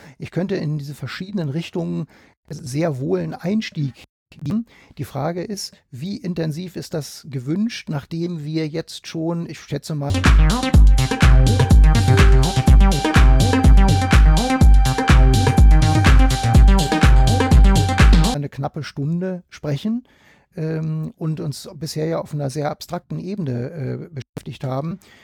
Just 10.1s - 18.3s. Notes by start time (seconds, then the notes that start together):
10.14 C4, closed hi-hat
10.25 C3, kick, snare, clap, closed hi-hat, shaker
10.38 D#3
10.50 C4, open hi-hat, shaker
10.57 G5
10.63 C4, closed hi-hat
10.74 kick, closed hi-hat, shaker
10.87 closed hi-hat
10.98 C3, open hi-hat, shaker
11.11 C4, cross-stick, closed hi-hat
11.22 C3, kick, snare, clap, closed hi-hat, shaker
11.46 C4, mid tom, open hi-hat, shaker
11.59 C3, cross-stick, closed hi-hat
11.70 kick, closed hi-hat, shaker
11.84 D#3, closed hi-hat
11.94 A#3, mid tom, open hi-hat
12.08 C3 G4, closed hi-hat, mid tom
12.19 C3 G4, kick, snare, clap, closed hi-hat, shaker
12.32 C3, closed hi-hat
12.43 G3, open hi-hat, shaker
12.56 C3, snare, closed hi-hat
12.67 C3, kick, closed hi-hat, shaker
12.80 G3, closed hi-hat
12.92 C3, open hi-hat, shaker
13.04 D#4, cross-stick, snare, closed hi-hat
13.15 C3, kick, snare, clap, closed hi-hat, shaker
13.40 C4, mid tom, open hi-hat, shaker
13.53 C4, cross-stick, closed hi-hat
13.64 C3, kick, closed hi-hat, shaker
13.77 G3, closed hi-hat
13.88 C3, mid tom, open hi-hat, shaker
14.01 C4, closed hi-hat
14.12 C3, kick, snare, clap, closed hi-hat, shaker
14.26 D#3
14.37 C4, open hi-hat, shaker
14.50 C4, closed hi-hat
14.61 kick, closed hi-hat, shaker
14.74 closed hi-hat
14.85 C3, open hi-hat, shaker
14.98 C4, cross-stick, closed hi-hat
15.09 C3, kick, snare, clap, closed hi-hat, shaker
15.34 C4, mid tom, open hi-hat, shaker
15.47 C3, cross-stick, closed hi-hat
15.57 kick, closed hi-hat, shaker
15.71 D#3, closed hi-hat
15.82 D#3, mid tom, open hi-hat
15.95 D#4, closed hi-hat, mid tom
16.06 C3, kick, snare, clap, closed hi-hat, shaker
16.19 C4, closed hi-hat
16.30 C3, open hi-hat, shaker
16.43 A#2, snare, closed hi-hat
16.54 C3, kick, closed hi-hat, tambourine, shaker
16.68 G3, closed hi-hat, tambourine
16.78 C3, open hi-hat, tambourine, shaker
16.92 D#4, cross-stick, snare, closed hi-hat, tambourine
17.03 C3, kick, snare, clap, closed hi-hat, tambourine, shaker
17.16 tambourine
17.27 C4, mid tom, open hi-hat, tambourine, shaker
17.40 C4, cross-stick, closed hi-hat, tambourine
17.51 C3, kick, snare, closed hi-hat, tambourine, shaker
17.64 G3, closed hi-hat, tambourine
17.76 C3, mid tom, open hi-hat, tambourine, shaker
17.89 C4, closed hi-hat, tambourine
17.99 C3, kick, snare, clap, closed hi-hat, tambourine, shaker
18.13 D#3, snare, tambourine
18.24 C4, open hi-hat, tambourine, shaker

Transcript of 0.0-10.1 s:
Ich könnte in diese verschiedenen Richtungen sehr wohl einen Einstieg geben. Die Frage ist, wie intensiv ist das gewünscht, nachdem wir jetzt schon, ich schätze mal,